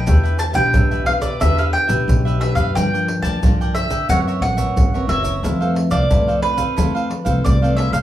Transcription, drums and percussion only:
0.07 pandeiro, shaker, surdo
0.25 pandeiro, shaker
0.39 pandeiro, shaker
0.54 pandeiro, shaker, surdo
0.74 pandeiro, shaker, surdo
0.92 pandeiro, shaker
1.06 pandeiro, surdo
1.22 pandeiro, shaker, surdo
1.41 pandeiro, shaker, surdo
1.58 pandeiro, shaker
1.73 pandeiro
1.89 pandeiro, shaker, surdo
2.09 pandeiro, shaker, surdo
2.27 pandeiro, shaker
2.41 pandeiro
2.56 pandeiro, shaker, surdo
2.76 pandeiro, shaker, surdo
2.95 pandeiro, shaker
3.08 pandeiro
3.24 pandeiro, shaker, surdo
3.43 pandeiro, shaker, surdo
3.61 pandeiro, shaker
3.76 pandeiro, shaker
3.90 pandeiro, shaker, surdo
4.09 pandeiro, shaker, surdo
4.28 pandeiro, shaker
4.42 pandeiro
4.58 pandeiro, shaker, surdo
4.77 pandeiro, shaker, surdo
4.95 pandeiro, shaker
5.09 pandeiro
5.25 pandeiro, shaker, surdo
5.44 pandeiro, shaker, surdo
5.62 pandeiro, shaker
5.76 pandeiro
5.91 pandeiro, shaker, surdo
6.11 pandeiro, shaker, surdo
6.29 pandeiro, shaker
6.42 pandeiro
6.58 pandeiro, shaker, surdo
6.78 pandeiro, shaker, surdo
6.96 pandeiro, shaker
7.11 pandeiro
7.26 pandeiro, shaker, surdo
7.46 pandeiro, shaker, surdo
7.64 pandeiro, shaker
7.78 pandeiro
7.94 pandeiro, shaker, surdo

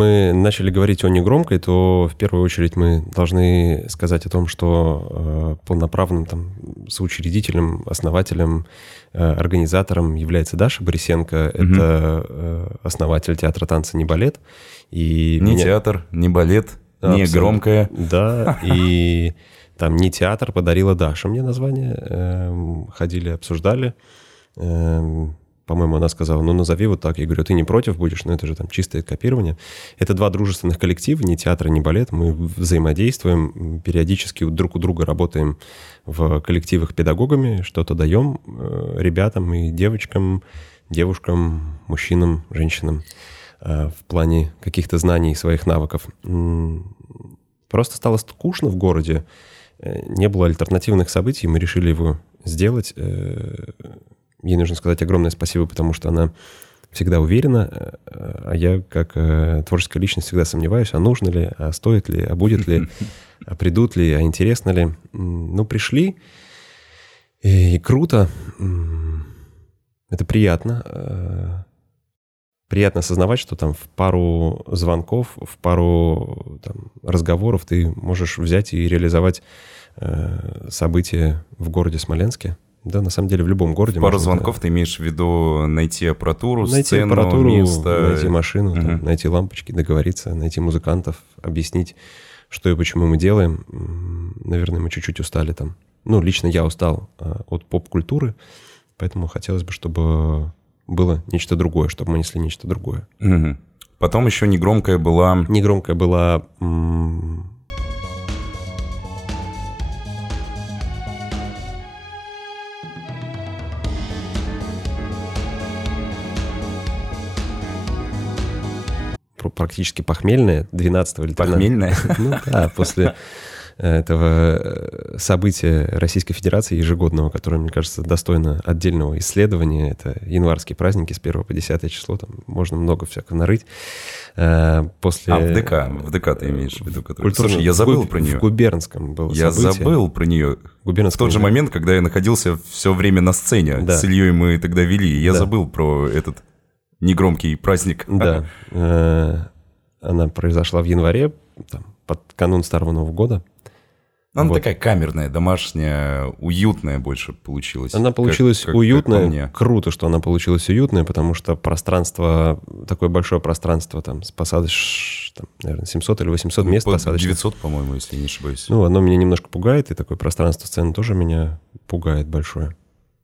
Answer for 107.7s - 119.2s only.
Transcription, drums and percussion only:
107.78 kick, closed hi-hat
107.90 closed hi-hat
108.03 open hi-hat
108.17 closed hi-hat
108.28 kick, snare, clap
108.42 closed hi-hat
108.53 open hi-hat
108.67 closed hi-hat
108.79 kick, closed hi-hat
108.92 closed hi-hat
109.05 open hi-hat
109.18 closed hi-hat
109.29 kick, snare, clap
109.42 closed hi-hat
109.53 open hi-hat
109.66 closed hi-hat
109.79 kick, closed hi-hat
109.92 closed hi-hat
110.05 open hi-hat
110.19 closed hi-hat
110.30 kick, snare, clap
110.44 closed hi-hat
110.55 open hi-hat
110.69 closed hi-hat
110.81 kick, closed hi-hat
110.94 closed hi-hat
111.07 open hi-hat
111.20 closed hi-hat
111.32 kick, snare, clap
111.44 closed hi-hat
111.55 open hi-hat
111.68 closed hi-hat
112.83 high tom
112.96 high tom
113.09 mid tom
113.22 mid tom
113.34 mid tom
113.47 mid tom
113.59 floor tom
113.72 floor tom
113.84 kick, crash
114.10 open hi-hat
114.34 kick, snare, clap, closed hi-hat
114.61 open hi-hat
114.85 kick, closed hi-hat
115.12 open hi-hat
115.35 kick, snare, clap, closed hi-hat
115.60 open hi-hat
115.86 kick, closed hi-hat
116.11 open hi-hat
116.35 kick, snare, clap, closed hi-hat
116.62 open hi-hat
116.87 kick, closed hi-hat
117.13 open hi-hat
117.37 kick, snare, clap
117.61 open hi-hat
117.88 kick, closed hi-hat
118.13 open hi-hat
118.37 kick, snare, clap, closed hi-hat
118.63 open hi-hat
118.88 kick, closed hi-hat

